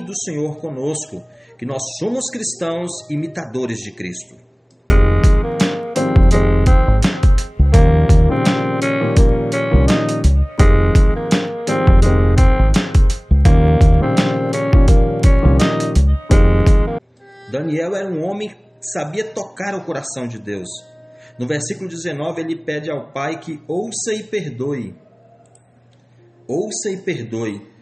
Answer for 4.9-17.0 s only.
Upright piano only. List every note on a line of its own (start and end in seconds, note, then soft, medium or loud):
4.90 5.71 G#2 medium
4.90 5.71 D#3 medium
4.90 5.71 F3 medium
4.90 5.72 C4 loud
4.90 5.72 G4 medium
5.95 6.29 G#2 medium
5.95 6.29 D#3 medium
5.95 6.29 F3 medium
5.95 6.29 G3 medium
5.95 6.29 C4 loud
6.33 7.32 G#2 medium
6.33 7.32 D#3 medium
6.33 7.32 F3 medium
6.33 7.33 C4 loud
6.33 7.33 G4 medium
7.74 8.25 A#2 medium
7.74 8.25 D#3 medium
7.74 8.26 F3 medium
7.74 8.26 G3 medium
7.74 8.26 C#4 loud
8.29 8.94 A#2 medium
8.29 8.95 C#3 loud
8.29 8.95 D#3 medium
8.29 8.95 F3 medium
8.29 8.95 G3 medium
9.00 9.66 A#2 loud
9.00 9.66 D#3 medium
9.00 9.66 F3 medium
9.00 9.66 G3 medium
9.00 9.66 C#4 loud
9.71 10.19 A#2 loud
9.71 10.19 D#3 medium
9.71 10.19 F3 medium
9.71 10.20 G3 medium
9.71 10.20 C#4 loud
10.58 11.43 G#2 medium
10.58 11.43 D#3 medium
10.58 11.43 F3 medium
10.58 11.43 C4 loud
10.58 11.43 G4 medium
11.67 12.00 G#2 medium
11.67 12.00 D#3 medium
11.67 12.00 F3 medium
11.67 12.01 G3 medium
11.67 12.01 C4 loud
12.05 13.03 G#2 medium
12.05 13.04 D#3 medium
12.05 13.04 F3 medium
12.05 13.04 C4 loud
12.05 13.04 G4 medium
13.45 13.97 A#2 medium
13.45 13.97 D#3 medium
13.45 13.97 F3 medium
13.45 13.97 G3 medium
13.45 13.97 C#4 loud
14.00 14.66 A#2 medium
14.00 14.66 C#3 loud
14.00 14.66 D#3 medium
14.00 14.66 F3 medium
14.00 14.66 G3 medium
14.72 15.37 A#2 loud
14.72 15.38 D#3 medium
14.72 15.38 F3 medium
14.72 15.38 G3 medium
14.72 15.38 C#4 loud
15.42 15.90 A#2 loud
15.42 15.91 D#3 medium
15.42 15.91 F3 medium
15.42 15.91 G3 medium
15.42 15.91 C#4 loud
16.29 16.99 G#2 medium
16.29 16.99 D#3 medium
16.29 16.99 F3 medium
16.29 16.99 C4 loud
16.29 16.99 G4 medium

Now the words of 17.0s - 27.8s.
Daniel era um homem sabia tocar o coração de Deus. No versículo 19, ele pede ao Pai que ouça e perdoe. Ouça e perdoe.